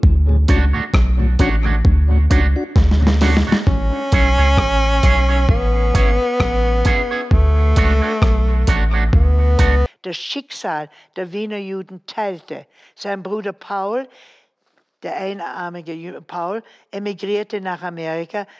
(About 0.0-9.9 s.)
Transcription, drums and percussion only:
0, 0, Header, 1, 2, 480
1, 0, Start_track
1, 0, Key_signature, 3, "major"
1, 0, Tempo, 910470
1, 16, Time_signature, 4, 2, 24, 8
1, 5198, End_track
2, 0, Start_track
2, 0, Title_t, "Drums"
2, 17, Note_on_c, 9, 36, 113
2, 70, Note_off_c, 9, 36, 0
2, 254, Note_on_c, 9, 42, 72
2, 258, Note_on_c, 9, 36, 87
2, 307, Note_off_c, 9, 42, 0
2, 310, Note_off_c, 9, 36, 0
2, 494, Note_on_c, 9, 36, 97
2, 498, Note_on_c, 9, 37, 97
2, 546, Note_off_c, 9, 36, 0
2, 551, Note_off_c, 9, 37, 0
2, 733, Note_on_c, 9, 42, 56
2, 735, Note_on_c, 9, 36, 76
2, 786, Note_off_c, 9, 42, 0
2, 788, Note_off_c, 9, 36, 0
2, 974, Note_on_c, 9, 36, 99
2, 1027, Note_off_c, 9, 36, 0
2, 1216, Note_on_c, 9, 42, 64
2, 1217, Note_on_c, 9, 36, 85
2, 1269, Note_off_c, 9, 42, 0
2, 1270, Note_off_c, 9, 36, 0
2, 1454, Note_on_c, 9, 36, 114
2, 1457, Note_on_c, 9, 38, 55
2, 1506, Note_off_c, 9, 36, 0
2, 1510, Note_off_c, 9, 38, 0
2, 1536, Note_on_c, 9, 38, 47
2, 1589, Note_off_c, 9, 38, 0
2, 1617, Note_on_c, 9, 38, 72
2, 1670, Note_off_c, 9, 38, 0
2, 1691, Note_on_c, 9, 46, 66
2, 1696, Note_on_c, 9, 38, 65
2, 1744, Note_off_c, 9, 46, 0
2, 1749, Note_off_c, 9, 38, 0
2, 1775, Note_on_c, 9, 38, 85
2, 1828, Note_off_c, 9, 38, 0
2, 1857, Note_on_c, 9, 38, 80
2, 1910, Note_off_c, 9, 38, 0
2, 1934, Note_on_c, 9, 36, 106
2, 1987, Note_off_c, 9, 36, 0
2, 2172, Note_on_c, 9, 42, 67
2, 2175, Note_on_c, 9, 36, 90
2, 2225, Note_off_c, 9, 42, 0
2, 2228, Note_off_c, 9, 36, 0
2, 2412, Note_on_c, 9, 36, 97
2, 2416, Note_on_c, 9, 37, 91
2, 2465, Note_off_c, 9, 36, 0
2, 2469, Note_off_c, 9, 37, 0
2, 2652, Note_on_c, 9, 42, 60
2, 2654, Note_on_c, 9, 36, 77
2, 2705, Note_off_c, 9, 42, 0
2, 2707, Note_off_c, 9, 36, 0
2, 2893, Note_on_c, 9, 36, 98
2, 2946, Note_off_c, 9, 36, 0
2, 3136, Note_on_c, 9, 36, 85
2, 3137, Note_on_c, 9, 42, 65
2, 3189, Note_off_c, 9, 36, 0
2, 3189, Note_off_c, 9, 42, 0
2, 3374, Note_on_c, 9, 36, 95
2, 3376, Note_on_c, 9, 37, 103
2, 3426, Note_off_c, 9, 36, 0
2, 3428, Note_off_c, 9, 37, 0
2, 3610, Note_on_c, 9, 42, 59
2, 3614, Note_on_c, 9, 36, 88
2, 3663, Note_off_c, 9, 42, 0
2, 3667, Note_off_c, 9, 36, 0
2, 3854, Note_on_c, 9, 36, 99
2, 3907, Note_off_c, 9, 36, 0
2, 4092, Note_on_c, 9, 42, 68
2, 4096, Note_on_c, 9, 36, 84
2, 4145, Note_off_c, 9, 42, 0
2, 4149, Note_off_c, 9, 36, 0
2, 4333, Note_on_c, 9, 36, 98
2, 4336, Note_on_c, 9, 37, 95
2, 4385, Note_off_c, 9, 36, 0
2, 4389, Note_off_c, 9, 37, 0
2, 4572, Note_on_c, 9, 42, 61
2, 4575, Note_on_c, 9, 36, 68
2, 4625, Note_off_c, 9, 42, 0
2, 4628, Note_off_c, 9, 36, 0
2, 4813, Note_on_c, 9, 36, 98
2, 4866, Note_off_c, 9, 36, 0
2, 5055, Note_on_c, 9, 42, 66
2, 5057, Note_on_c, 9, 36, 84
2, 5108, Note_off_c, 9, 42, 0
2, 5109, Note_off_c, 9, 36, 0
2, 5198, End_track
0, 0, End_of_file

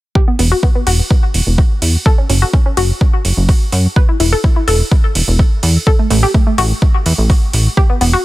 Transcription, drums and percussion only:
0, 0, Header, 1, 2, 480
1, 0, Start_track
1, 0, Tempo, 476190
1, 154, Time_signature, 4, 2, 24, 8
1, 8307, End_track
2, 0, Start_track
2, 0, Title_t, "Drums"
2, 154, Note_on_c, 9, 36, 119
2, 255, Note_off_c, 9, 36, 0
2, 394, Note_on_c, 9, 46, 101
2, 495, Note_off_c, 9, 46, 0
2, 634, Note_on_c, 9, 36, 99
2, 735, Note_off_c, 9, 36, 0
2, 874, Note_on_c, 9, 46, 105
2, 975, Note_off_c, 9, 46, 0
2, 1114, Note_on_c, 9, 36, 116
2, 1215, Note_off_c, 9, 36, 0
2, 1354, Note_on_c, 9, 46, 98
2, 1455, Note_off_c, 9, 46, 0
2, 1594, Note_on_c, 9, 36, 100
2, 1695, Note_off_c, 9, 36, 0
2, 1834, Note_on_c, 9, 46, 103
2, 1935, Note_off_c, 9, 46, 0
2, 2074, Note_on_c, 9, 36, 118
2, 2175, Note_off_c, 9, 36, 0
2, 2314, Note_on_c, 9, 46, 105
2, 2415, Note_off_c, 9, 46, 0
2, 2554, Note_on_c, 9, 36, 105
2, 2655, Note_off_c, 9, 36, 0
2, 2794, Note_on_c, 9, 46, 107
2, 2894, Note_off_c, 9, 46, 0
2, 3034, Note_on_c, 9, 36, 119
2, 3135, Note_off_c, 9, 36, 0
2, 3274, Note_on_c, 9, 46, 107
2, 3375, Note_off_c, 9, 46, 0
2, 3514, Note_on_c, 9, 36, 108
2, 3514, Note_on_c, 9, 46, 58
2, 3615, Note_off_c, 9, 36, 0
2, 3615, Note_off_c, 9, 46, 0
2, 3754, Note_on_c, 9, 46, 104
2, 3855, Note_off_c, 9, 46, 0
2, 3994, Note_on_c, 9, 36, 119
2, 4095, Note_off_c, 9, 36, 0
2, 4234, Note_on_c, 9, 46, 107
2, 4335, Note_off_c, 9, 46, 0
2, 4474, Note_on_c, 9, 36, 105
2, 4575, Note_off_c, 9, 36, 0
2, 4714, Note_on_c, 9, 46, 108
2, 4815, Note_off_c, 9, 46, 0
2, 4954, Note_on_c, 9, 36, 120
2, 5055, Note_off_c, 9, 36, 0
2, 5194, Note_on_c, 9, 46, 108
2, 5295, Note_off_c, 9, 46, 0
2, 5434, Note_on_c, 9, 36, 108
2, 5535, Note_off_c, 9, 36, 0
2, 5674, Note_on_c, 9, 46, 107
2, 5775, Note_off_c, 9, 46, 0
2, 5914, Note_on_c, 9, 36, 120
2, 6015, Note_off_c, 9, 36, 0
2, 6154, Note_on_c, 9, 46, 106
2, 6254, Note_off_c, 9, 46, 0
2, 6394, Note_on_c, 9, 36, 108
2, 6495, Note_off_c, 9, 36, 0
2, 6634, Note_on_c, 9, 46, 99
2, 6735, Note_off_c, 9, 46, 0
2, 6874, Note_on_c, 9, 36, 123
2, 6975, Note_off_c, 9, 36, 0
2, 7115, Note_on_c, 9, 46, 105
2, 7215, Note_off_c, 9, 46, 0
2, 7354, Note_on_c, 9, 36, 105
2, 7355, Note_on_c, 9, 46, 58
2, 7455, Note_off_c, 9, 36, 0
2, 7456, Note_off_c, 9, 46, 0
2, 7594, Note_on_c, 9, 46, 108
2, 7695, Note_off_c, 9, 46, 0
2, 7835, Note_on_c, 9, 36, 113
2, 7935, Note_off_c, 9, 36, 0
2, 8075, Note_on_c, 9, 46, 97
2, 8176, Note_off_c, 9, 46, 0
2, 8307, End_track
0, 0, End_of_file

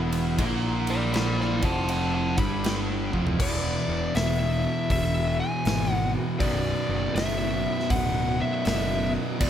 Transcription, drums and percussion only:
0, 0, Header, 1, 2, 480
1, 0, Start_track
1, 0, Tempo, 750939
1, 252, Time_signature, 4, 2, 24, 8
1, 6069, End_track
2, 0, Start_track
2, 0, Title_t, "Drums"
2, 80, Note_on_c, 9, 51, 74
2, 144, Note_off_c, 9, 51, 0
2, 246, Note_on_c, 9, 51, 102
2, 247, Note_on_c, 9, 36, 111
2, 310, Note_off_c, 9, 51, 0
2, 311, Note_off_c, 9, 36, 0
2, 556, Note_on_c, 9, 51, 69
2, 620, Note_off_c, 9, 51, 0
2, 727, Note_on_c, 9, 51, 99
2, 740, Note_on_c, 9, 38, 126
2, 791, Note_off_c, 9, 51, 0
2, 804, Note_off_c, 9, 38, 0
2, 900, Note_on_c, 9, 38, 38
2, 964, Note_off_c, 9, 38, 0
2, 1038, Note_on_c, 9, 51, 82
2, 1040, Note_on_c, 9, 36, 109
2, 1102, Note_off_c, 9, 51, 0
2, 1104, Note_off_c, 9, 36, 0
2, 1205, Note_on_c, 9, 51, 98
2, 1269, Note_off_c, 9, 51, 0
2, 1519, Note_on_c, 9, 51, 80
2, 1521, Note_on_c, 9, 36, 105
2, 1583, Note_off_c, 9, 51, 0
2, 1585, Note_off_c, 9, 36, 0
2, 1689, Note_on_c, 9, 51, 107
2, 1702, Note_on_c, 9, 38, 126
2, 1753, Note_off_c, 9, 51, 0
2, 1766, Note_off_c, 9, 38, 0
2, 2003, Note_on_c, 9, 36, 65
2, 2067, Note_off_c, 9, 36, 0
2, 2088, Note_on_c, 9, 43, 89
2, 2152, Note_off_c, 9, 43, 0
2, 2172, Note_on_c, 9, 36, 127
2, 2173, Note_on_c, 9, 49, 127
2, 2235, Note_off_c, 9, 36, 0
2, 2237, Note_off_c, 9, 49, 0
2, 2652, Note_on_c, 9, 46, 74
2, 2665, Note_on_c, 9, 38, 127
2, 2716, Note_off_c, 9, 46, 0
2, 2728, Note_off_c, 9, 38, 0
2, 3133, Note_on_c, 9, 36, 105
2, 3134, Note_on_c, 9, 46, 62
2, 3197, Note_off_c, 9, 36, 0
2, 3198, Note_off_c, 9, 46, 0
2, 3613, Note_on_c, 9, 46, 62
2, 3626, Note_on_c, 9, 38, 115
2, 3677, Note_off_c, 9, 46, 0
2, 3690, Note_off_c, 9, 38, 0
2, 4093, Note_on_c, 9, 36, 116
2, 4096, Note_on_c, 9, 46, 66
2, 4157, Note_off_c, 9, 36, 0
2, 4160, Note_off_c, 9, 46, 0
2, 4575, Note_on_c, 9, 46, 71
2, 4588, Note_on_c, 9, 38, 124
2, 4639, Note_off_c, 9, 46, 0
2, 4652, Note_off_c, 9, 38, 0
2, 4982, Note_on_c, 9, 38, 38
2, 5046, Note_off_c, 9, 38, 0
2, 5052, Note_on_c, 9, 36, 108
2, 5052, Note_on_c, 9, 46, 60
2, 5116, Note_off_c, 9, 36, 0
2, 5116, Note_off_c, 9, 46, 0
2, 5530, Note_on_c, 9, 46, 68
2, 5543, Note_on_c, 9, 38, 118
2, 5594, Note_off_c, 9, 46, 0
2, 5607, Note_off_c, 9, 38, 0
2, 6012, Note_on_c, 9, 57, 114
2, 6013, Note_on_c, 9, 36, 113
2, 6069, Note_off_c, 9, 36, 0
2, 6069, Note_off_c, 9, 57, 0
2, 6069, End_track
0, 0, End_of_file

